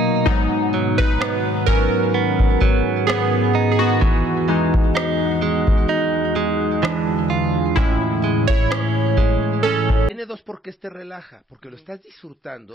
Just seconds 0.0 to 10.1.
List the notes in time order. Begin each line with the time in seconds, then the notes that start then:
Already playing: B2 F#3 A#3 D#4
0.26 G#2 D#3 F#3 B3 D#4 F#4, kick
0.74 F#3
0.98 D#4 B4, kick
1.21 B3, cross-stick
1.66 F#3 C#4 A#4, kick
2.14 B3 G#4
2.39 kick
2.61 F#3, kick
3.07 B3 G#4, cross-stick
3.55 D#4
3.71 G#4
3.79 B3 F#4
4.01 E2 E3 G#3 D#4 F#4, kick
4.48 E3 G#3 D#4
4.74 kick
4.95 D#4, cross-stick
5.42 G#3
5.67 kick
5.89 D#4
6.36 G#3
6.83 E3 G#3 D4, cross-stick
7.30 F4
7.76 A2 E3 G#3 C#4 E4, kick
8.24 G#3
8.47 E4 C#5, kick
8.71 C#4, cross-stick
9.17 G#3, kick
9.63 C#4 A4
9.89 kick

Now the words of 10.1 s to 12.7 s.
tiene dos por qué te relaja, porque lo estás disfrutando.